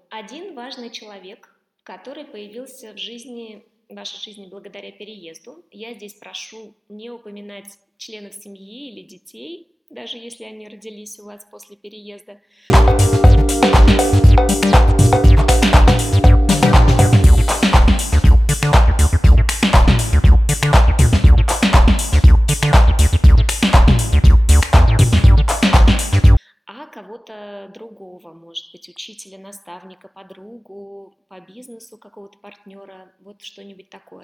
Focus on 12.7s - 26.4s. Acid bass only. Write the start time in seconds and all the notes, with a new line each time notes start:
12.88 G2
12.99 G2
13.13 A2
13.24 G2
13.38 D3
13.74 G1
13.88 G2
14.13 G2
14.24 G2
14.49 G3
14.63 G3
14.88 G2
14.99 G2
15.13 A2
15.24 G2
15.38 D3
15.74 G1
15.88 G2
16.13 G2
16.24 G2
16.49 G3
16.63 G3
16.88 G2
16.99 G2
17.13 A2
17.24 D2
17.38 A2
17.74 D1
17.88 D2
18.13 D2
18.24 D2
18.49 D3
18.63 D3
18.88 D2
18.99 D2
19.13 E2
19.24 D2
19.38 A2
19.74 D1
19.88 D2
20.13 D2
20.24 D2
20.49 D3
20.63 D3
20.88 D2
20.99 D2
21.13 E2
21.24 D2
21.38 A2
21.74 D1
21.88 D2
22.13 D2
22.24 D2
22.49 D3
22.63 D3
22.88 D2
22.99 D2
23.13 E2
23.24 D2
23.38 A2
23.74 D1
23.88 D2
24.13 D2
24.24 D2
24.49 D2
24.74 E2
24.88 A2
24.99 G2
25.13 E2
25.24 G2
25.38 D3
25.74 G1
25.88 G2
26.13 G2
26.24 G2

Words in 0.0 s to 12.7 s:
Один важный человек, который появился в жизни вашей жизни благодаря переезду. Я здесь прошу не упоминать членов семьи или детей, даже если они родились у вас после переезда,